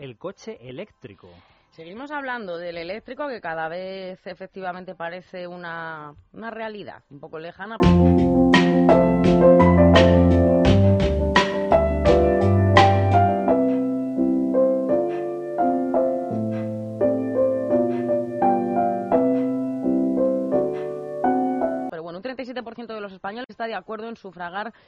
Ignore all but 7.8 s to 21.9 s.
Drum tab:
HH |xxxxxxxx|xxxxxxxx|--------|--------|
SD |--r---r-|--r---r-|--------|--------|
BD |o---o---|oo--o---|--------|--------|

HH |--------|
SD |--------|
BD |--------|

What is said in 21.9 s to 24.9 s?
pero bueno, un 37% de los españoles está de acuerdo en sufragar